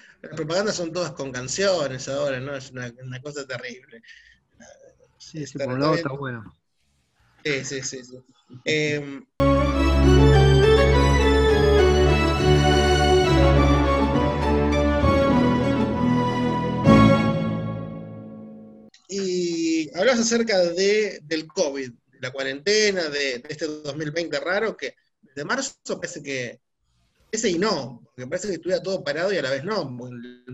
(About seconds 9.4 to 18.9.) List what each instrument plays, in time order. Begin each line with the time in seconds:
Already playing: double bass section C#2, cello section C#3, viola section C#4, violin section C#5 C#6
9.59 viola section D4, violin section D5 D6
9.74 double bass section C#2, cello section C#3, viola section E4, violin section E5 E6
10.04 viola section F#4, violin section F#5 F#6
10.18 viola section A4, violin section A5 A6
10.33 viola section G4, violin section G5 G6
10.62 double bass section C#2, cello section C#3, viola section A4, violin section A5 A6
10.77 viola section C#5, violin section C#6 C#7
10.91 viola section B4, violin section B5 B6
11.19 viola section A4, violin section A5 A6
11.49 double bass section D2, cello section D3, viola section G#4, violin section G#5 G#6
11.78 viola section F#4, violin section F#5 F#6
12.07 viola section E4, violin section E5 E6
12.36 double bass section D2, cello section D3, viola section F#4, violin section F#5 F#6
13.24 double bass section C#2, cello section C#3, viola section E4, violin section E5 E6
13.38 viola section C#4, violin section C#5
13.43 violin section C#6
13.54 viola section D4, violin section D5 D6
13.83 viola section C#4, violin section C#5 C#6
13.98 viola section A3, violin section A4 A5
14.13 double bass section D2, cello section D3, viola section B3, violin section B4 B5
14.42 viola section A3, violin section A4 A5
14.70 viola section D4, violin section D5 D6
15.00 double bass section E1, cello section E2, timpani E2, viola section C#4, violin section C#5 C#6
15.31 viola section B3, violin section B4 B5
15.61 viola section C#4, violin section C#5 C#6
15.76 viola section A3, violin section A4 A5
15.92 double bass section E1, cello section E2, viola section B3, violin section B4 B5
16.84 double bass section A1, cello section A2, timpani A2, viola section C#4, violin section C#5 C#6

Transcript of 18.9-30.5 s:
y hablas acerca de, del COVID, de la cuarentena, de, de este 2020 raro, que desde marzo parece que, ese y no, porque parece que estuviera todo parado y a la vez no, el